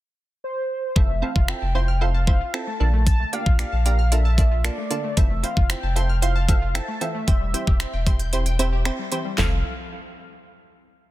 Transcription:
0.44 C5
0.96 F1 E3 C4 E4 F4 A4 E5, kick
1.09 A3
1.22 C4 E4 F4 A4 F5
1.36 F1 F4, kick
1.48 C4 E4 F4 A4 E5 G5, finger snap
1.62 F1 A5
1.75 C4 E4 F4 C5 C6
1.88 F6
2.01 C4 E4 F4 A4 F5 C6
2.14 A5
2.27 C4 E4 F4 C5 E5, kick
2.41 F4
2.54 C4 E4 F4 A4 A5, finger snap
2.67 A3
2.80 A#1 D3 A#3 D4 F4 A4
2.94 A3
3.07 A5, kick, closed hi-hat
3.20 A3
3.33 A#3 D4 F4 G4 F5, closed hi-hat
3.46 A#1 F4, kick
3.59 A#3 D4 F4 G4 D5 F5, finger snap, closed hi-hat
3.72 A#1 A5
3.85 A#3 D4 F4 G4 A#5, closed hi-hat
3.99 F6
4.12 A#3 D4 F4 A4 E5 A#5, closed hi-hat
4.25 A5
4.38 A#3 D4 F4 A4 D5, kick, closed hi-hat
4.51 F4
4.64 A#3 D4 F4 A4 D5, finger snap, closed hi-hat
4.78 A3
4.90 D3 A#3 D4 F4 A4, closed hi-hat
5.04 A3
5.17 F1 E3 C4 E4 F4 A4 E5, kick, closed hi-hat
5.30 A3
5.43 C4 E4 F4 C5 F5, closed hi-hat
5.57 F1 F4, kick
5.69 C4 E4 F4 C5 E5 G5, finger snap, closed hi-hat
5.83 F1 A5
5.96 C4 E4 F4 A4 C6, closed hi-hat
6.09 F6
6.22 C4 E4 F4 C5 F5 C6, closed hi-hat
6.36 A5
6.48 C4 E4 F4 A4 E5, kick, closed hi-hat
6.62 F4
6.75 C4 E4 F4 A4 A5, finger snap, closed hi-hat
6.88 A3
7.01 E3 C4 E4 F4 A4 E5, closed hi-hat
7.15 A3
7.27 E1 E3 C4 E4 G4 C5, kick, closed hi-hat
7.41 G3
7.54 C4 E4 G4 C5, closed hi-hat
7.67 E1 G4, kick
7.80 C4 E4 G4 C5 E5, finger snap, closed hi-hat
7.93 E1 G5
8.06 C4 E4 G4 C5 C6, kick, closed hi-hat
8.19 G6, closed hi-hat
8.33 C4 E4 G4 C5 C6, closed hi-hat
8.46 G5, closed hi-hat
8.59 C4 E4 G4 C5 E5, closed hi-hat
8.72 G4
8.85 C4 E4 G4 C5, finger snap, closed hi-hat
8.99 G3
9.12 E3 C4 E4 G4 C5, closed hi-hat
9.25 G3
9.38 F1 F3 C4 E4 F4 A4 F5, snare, clap, floor tom

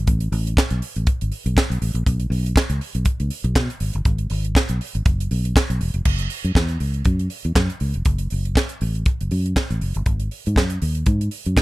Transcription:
0.07 A1, kick, closed hi-hat
0.20 closed hi-hat
0.32 A1, open hi-hat
0.47 closed hi-hat
0.57 kick, snare, clap
0.70 B1, closed hi-hat
0.82 open hi-hat
0.96 A1, closed hi-hat
1.07 kick, closed hi-hat
1.21 G#1, closed hi-hat
1.32 open hi-hat
1.46 B1, closed hi-hat
1.57 kick, snare, clap
1.70 B1, closed hi-hat
1.82 A1, open hi-hat
1.94 A#1, closed hi-hat
2.06 B1, kick, closed hi-hat
2.20 closed hi-hat
2.30 B1, open hi-hat
2.46 closed hi-hat
2.56 kick, snare, clap
2.70 C#2, closed hi-hat
2.81 open hi-hat
2.95 B1, closed hi-hat
3.05 kick, closed hi-hat
3.20 C#2, closed hi-hat
3.30 open hi-hat
3.44 B1, closed hi-hat
3.55 B2, kick, snare, clap
3.70 closed hi-hat
3.80 G#1, open hi-hat
3.93 G1, closed hi-hat
4.05 G#1, kick, closed hi-hat
4.18 closed hi-hat
4.30 G#1, open hi-hat
4.45 closed hi-hat
4.55 kick, snare, clap
4.69 B1, closed hi-hat
4.81 open hi-hat
4.95 G#1, closed hi-hat
5.05 F#1, kick, closed hi-hat
5.20 closed hi-hat
5.31 B1, open hi-hat
5.45 closed hi-hat
5.56 kick, snare, clap
5.70 B1, closed hi-hat
5.81 E1, open hi-hat
5.94 F1, closed hi-hat
6.05 F#1, kick, crash
6.18 closed hi-hat
6.30 open hi-hat
6.44 F#2, closed hi-hat
6.55 E2, kick, snare, clap
6.69 closed hi-hat
6.80 C#2, open hi-hat
6.94 closed hi-hat
7.05 F#2, kick, closed hi-hat
7.19 closed hi-hat
7.30 open hi-hat
7.44 E2, closed hi-hat
7.55 F#2, kick, snare, clap
7.70 closed hi-hat
7.80 C#2, open hi-hat
7.94 F1, closed hi-hat
8.05 F#1, kick, closed hi-hat
8.18 closed hi-hat
8.30 F#1, open hi-hat
8.45 closed hi-hat
8.55 kick, snare, clap
8.69 closed hi-hat
8.81 A1, open hi-hat
8.95 closed hi-hat
9.06 kick, closed hi-hat
9.21 F#1, closed hi-hat
9.31 F#2, open hi-hat
9.46 closed hi-hat
9.56 kick, snare, clap
9.70 A1, closed hi-hat
9.81 F#1, open hi-hat
9.94 G1, closed hi-hat
10.06 G#1, kick, closed hi-hat
10.20 closed hi-hat
10.31 open hi-hat
10.46 G#2, closed hi-hat
10.56 F#2, kick, snare, clap
10.70 closed hi-hat
10.82 D#2, open hi-hat
10.95 closed hi-hat
11.06 G#2, kick, closed hi-hat
11.21 closed hi-hat
11.31 open hi-hat
11.46 F#2, closed hi-hat
11.57 G#2, kick, snare, clap

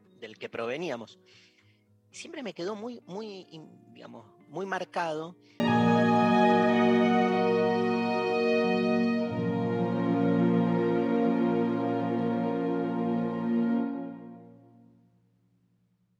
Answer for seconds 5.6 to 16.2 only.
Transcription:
Already playing: A#2 F3 G#3 D4 G#4 A#4
5.67 A#2 F#4 A#4 D#5 G#5
5.94 A#3
6.21 F#3
6.48 D#4
6.74 F#5
7.04 F#4
7.32 F#4 A#4 D#5
7.63 F#4
8.28 D#4
8.63 F#3
8.98 A#3
9.28 A#2 F3 A#3 C#4 F4 A#4
9.37 F3
9.44 A#3
9.52 C#4
9.65 C#5

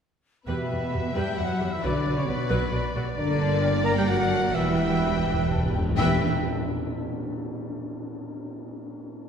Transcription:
0.46 E2 B2 G3 B3 B4 E5 G5
0.69 E2 G3 B4
0.91 E2 G3 G4 G5
1.14 E2 G3 G4 B4 G5 A5
1.37 E2 F#3 G3 F#4 B4 F#5 B5
1.59 E2 G3 G4
1.71 E3 E4 E5
1.82 B1 D3 F#3 D4 B4 D5
2.05 B1 F#3 B4
2.16 C#3 C#4 C#5
2.26 B1 B2 F#3 B3 F#4 B4 C#5 C#6
2.49 B1 F#3 B4
2.72 B1 F#3 B4 D5 B5
2.95 B1 F#3 F#4 B5
3.16 G1 D3 A#3 D4 A#4 D5 A#5
3.40 A5
3.63 A#4 G5
3.84 A#3 A#4 A#5
3.95 G3 G4 G5
4.07 F#3 F#4 A#4 F#5 A#5
4.31 A5
4.52 E1 E2 E3 G3 E4 B4 E5 G5
4.71 E2
4.79 E2
4.88 E2
4.96 E2
5.01 E2 B5
5.11 E2
5.18 E2
5.24 E2 G5
5.33 E2
5.42 E2
5.49 E2 A5
5.57 E2
5.65 E2
5.73 E2 G5
5.81 E2
5.89 E2
5.97 E1 E2 E3 G3 E4 B4 E5 G5, tam-tam

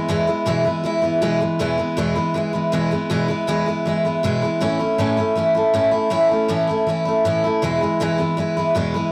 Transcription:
0.08 E2 B2 E3 G#3 B3 E4
0.27 E3 G#3 B3 E4
0.46 E2 B2 E3 G#3 B3 E4
0.64 E3 G#3 B3 E4
0.84 E3 G#3 B3 E4
1.02 E3 G#3 B3 E4
1.22 E2 B2 E3 G#3 B3 E4
1.40 E3 G#3 B3 E4
1.59 E2 B2 E3 G#3 B3 E4
1.78 E3 G#3 B3 E4
1.97 E2 B2 E3 G#3 B3 E4
2.15 E3 G#3 B3 E4
2.34 E3 G#3 B3 E4
2.53 E3 G#3 B3 E4
2.72 E2 B2 E3 G#3 B3 E4
2.91 E3 G#3 B3 E4
3.10 E2 B2 E3 G#3 B3 E4
3.28 E3 G#3 B3 E4
3.47 E2 B2 E3 G#3 B3 E4
3.66 E3 G#3 B3 E4
3.85 E3 G#3 B3 E4
4.05 E3 G#3 B3 E4
4.23 E2 B2 E3 G#3 B3 E4
4.42 E3 G#3 B3 E4
4.61 A2 E3 A3 C#4 E4
4.79 A3 C#4 E4
4.98 A2 E3 A3 C#4 E4
5.17 A3 C#4 E4
5.36 E3 A3 C#4 E4
5.55 A3 C#4 E4
5.73 A2 E3 A3 C#4 E4
5.91 A3 C#4 E4
6.10 A2 E3 A3 C#4 E4
6.29 A3 C#4 E4
6.48 A2 E3 A3 C#4 E4
6.67 A3 C#4 E4
6.87 E3 A3 C#4 E4
7.05 A3 C#4 E4
7.25 A2 E3 A3 C#4 E4
7.44 A3 C#4 E4
7.62 E2 B2 E3 G#3 B3 E4
7.81 E3 G#3 B3 E4
8.00 E2 B2 E3 G#3 B3 E4
8.18 E3 G#3 B3 E4
8.37 E3 G#3 B3 E4
8.57 E3 G#3 B3 E4
8.75 E2 B2 E3 G#3 B3 E4
8.94 E3 G#3 B3 E4

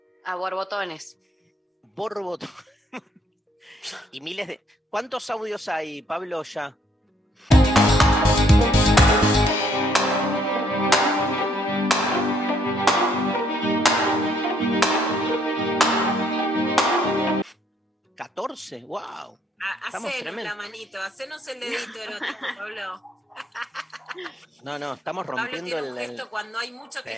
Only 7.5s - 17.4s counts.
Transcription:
Already playing: C4 G#4
7.51 G#1 C4 D#4, kick, closed hi-hat, tambourine
7.64 G#3, closed hi-hat, tambourine
7.76 G#2 G#3 C4 D#4 G#4, clap, open hi-hat
7.88 G#1, closed hi-hat, tambourine
8.01 G#1 G#3, kick, clap, closed hi-hat
8.12 G#3, closed hi-hat, tambourine
8.25 G#1 G#3 C4 D#4 G#4, open hi-hat
8.37 G#1 G#3, closed hi-hat, tambourine
8.49 G#2 G#3, kick, closed hi-hat, tambourine
8.61 G3 A#3, closed hi-hat, tambourine
8.74 G#1 G#3 C4 D#4 G#4, open hi-hat
8.86 G#1 G#3, closed hi-hat, tambourine
8.98 G#1 G#3, kick, clap, closed hi-hat
9.10 G#3, closed hi-hat, tambourine
9.22 G#2 G#3 C4 D#4 G#4, open hi-hat
9.34 G#1 G#3, closed hi-hat, tambourine
9.46 C4 D#4 G4, crash
9.59 G3
9.71 G3 C4 D#4 G4
9.95 G3, clap
10.08 G3
10.20 G3 C4 D4 D#4 G4
10.32 G3
10.44 G3
10.57 A#3
10.69 G3 C4 D#4 G4
10.81 G3
10.93 G3, clap
11.05 D4
11.18 G3 C4 D#4 G4
11.30 G3
11.42 B3 D4 G4
11.54 G3
11.66 G3 B3 D4 G4
11.91 G3, clap
12.03 G3
12.15 G3 B3 D4 F4 G4
12.27 G3
12.39 G3
12.51 D4
12.64 G3 B3 D4 G4
12.76 G3
12.88 G3, clap
13.00 F4
13.12 G3 B3 D4 G4
13.25 G3
13.37 A#3 D#4 G4 A#4
13.49 D#4
13.61 G3 A#3 D#4 G4
13.86 D#4, clap
13.98 D#4
14.10 G3 A#3 D#4 G4
14.23 D#4
14.35 D#4
14.47 F4
14.59 G3 A#3 D#4 G4
14.71 D#4
14.83 D#4, clap
14.95 G4
15.08 G3 A#3 D#4 G4
15.20 D#4
15.32 A#4
15.45 D#4
15.57 G3 A#3 D#4 G4
15.81 D#4, clap
15.93 D#4
16.06 G3 A#3 D#4 G4
16.18 D#4
16.30 D#4
16.42 G4
16.54 G3 A#3 D#4 C5
16.67 D#4
16.78 D#4, clap
16.91 F4
17.03 G3 C4 D#4 G4
17.15 D#4
17.27 C4 D#4

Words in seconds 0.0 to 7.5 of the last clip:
A borbotones. Borboto. y miles de. ¿Cuántos audios hay, Pablo, ya?